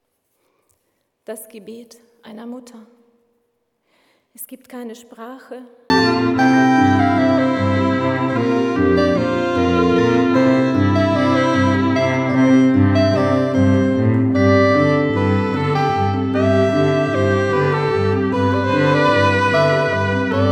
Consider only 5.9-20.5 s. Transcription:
Already playing: A4 A5
5.98 A#2 F4
6.19 C4
6.37 C3 C4 E4 G5 G6
6.53 A#6
6.58 G4
6.77 G2 D4
7.00 F5
7.16 C3 E4 E5
7.38 C5
7.56 G2 C4
7.77 G4
7.95 C3
8.16 C4
8.29 C5
8.35 A#2 A#3 F4 A#4
8.56 G4
8.75 F2 D4 G4
8.97 D5
9.15 A#2 F4 C5
9.55 F2 C4 A#4
9.75 A4
9.95 A#2 A#4 A6
10.14 C4
10.34 C3 C4 E4 C5
10.54 G4
10.74 G2 D4
10.95 E5
11.14 C3 E4 D5
11.35 C5
11.54 G2 C4
11.74 G4
11.94 C3 E5 C7
12.14 C4
12.28 D5
12.34 C3 C4 C5
12.54 G4
12.74 G2 D4
12.95 E5
13.14 C3 G4 D5
13.54 G2 C4 C5
13.74 G4
13.94 A2
14.14 C4
14.34 G2 B3 G4 D5 B6
14.55 G4
14.74 D3 D4 A4
15.14 G2 E4 B4
15.54 D3 B3 A4
15.74 G4
15.93 G2
16.13 C4
16.33 G2 B3 G4 E5
16.53 G4
16.72 D3 D4 G4
17.12 G2 E4 C5
17.53 D3 B3 B4
17.73 G4 A4
17.92 G2
18.13 C4
18.32 G2 B3 B4
18.52 G4 D5
18.64 C5
18.72 D3 D4
18.94 D5
19.12 G2 E4
19.52 D3 B3 E5 D6
19.72 G4
19.91 G2 B4
20.12 C4
20.31 G2 B3 A4 D5

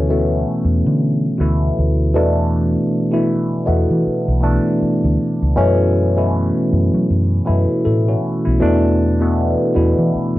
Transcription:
Already playing: D2 B2 E3 A3 C#4
0.09 B2 E3 A3 B3
0.65 E2
0.86 D3
1.38 D2 B2 E3 A3 E4
1.79 D2
2.14 E2 B2 E3 A3 D4
3.12 B2 E3 A3 E4
3.65 E2 B2 E3 A3 B3
3.90 E3
4.07 muted fingered electric bass stroke
4.28 B1
4.41 B2 E3 A3 D4
4.82 muted fingered electric bass stroke
5.04 D2
5.42 C#2
5.55 F#2 B2 E3 A3 C#4
6.16 B2 E3 A3 E4
6.73 F#2
6.94 F#3
7.10 F#2
7.45 F#2 B2 E3 A3 E4
7.85 A2 E4 A4
8.08 C#4 F#4
8.45 B1 B3 E4
8.60 B2 E3 A3 D4
9.20 B2 E3 A3 B3
9.75 E2 B2 E3 A3 E4
9.98 E3
10.15 muted fingered electric bass stroke

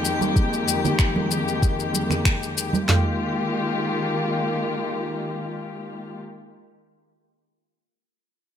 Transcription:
Already playing: F2 D#3 G#3 A#3 G4 G5
0.05 shaker
0.21 high conga, shaker
0.36 kick, shaker
0.53 shaker
0.68 shaker
0.85 low conga, shaker
0.99 finger snap, kick, shaker
1.16 high conga
1.31 shaker
1.48 shaker
1.62 kick, shaker
1.80 shaker
1.94 high conga, shaker
2.10 finger snap, low conga, shaker
2.25 finger snap, kick, shaker
2.43 shaker
2.58 shaker
2.73 high conga, shaker
2.88 D#3 G#3 A#3 F4 G4, snare, clap, floor tom

